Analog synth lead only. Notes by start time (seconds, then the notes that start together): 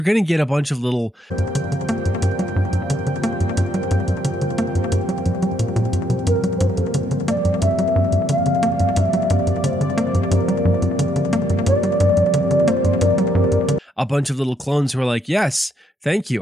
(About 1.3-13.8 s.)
6.27 A#4
6.58 C5
6.67 A#4
6.76 A4
6.85 A#4
7.28 D5
7.61 E5
8.29 F5
8.97 E5
9.30 D5
9.65 C5
10.32 A#4
11.66 D5
12.68 C5
13.01 A#4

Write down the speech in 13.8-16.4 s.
a bunch of little clones who are like, yes, thank you.